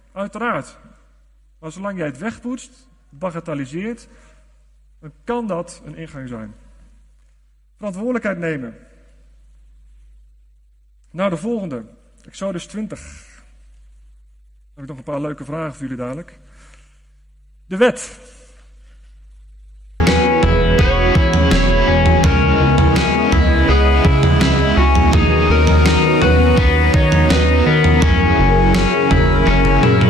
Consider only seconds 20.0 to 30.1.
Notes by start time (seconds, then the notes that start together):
Already playing: E1 E3 G#3 B3 C#4 F#4 G#4
20.07 C#4 B4, snare
20.43 E1 E4, floor tom
20.78 E1 G#3 B3 C#4 G#4 C#5, kick
20.83 B4
21.15 E2 E4, kick
21.33 floor tom
21.50 E1 G#3 C#4 E4 G#4 C#5, snare
21.55 B4
21.87 E1 C#4
22.06 floor tom
22.23 C#2 C#3 G#3 B3 C#4 E4 A#4 D#5, kick, floor tom
22.60 C#2
22.78 floor tom
22.95 C#3 G#3 B3 C#4, snare
23.00 E4
23.32 C#2 E4, floor tom
23.68 C#2 C#3 G#3 B3 G#4
23.72 E4
24.05 C#3 E4, kick
24.23 floor tom
24.40 C#2 C#3 G#3 B3 E4, snare
24.44 E4
24.77 C#2 C#4 F#4
24.95 floor tom
25.11 D#2 D#3 F#3 B3 C#4 D#4 F#4 G#4 A#5, kick, floor tom
25.17 D#4
25.49 D#2 A#4
25.67 floor tom
25.86 D#4, snare
26.21 D#2 F#4 B4, floor tom
26.56 D#2 F#3 B3 D#4, kick
26.94 D#3 D#4 C#5, kick
27.12 floor tom
27.29 D#2 F#3 B3 D#4 B4, snare
27.66 D#2 B3 A#4
27.84 floor tom
28.00 F#1 F#2 C#3 E3 F#3 C#4 E4 G#4 A#4, kick, floor tom
28.05 A#3 E4
28.38 F#1
28.75 C#4, snare
29.11 F#1 E4, floor tom
29.46 F#1 C#3 E3 A#3 C#4, high tom
29.50 E4
29.65 high tom
29.83 F#2 E4, mid tom
30.01 mid tom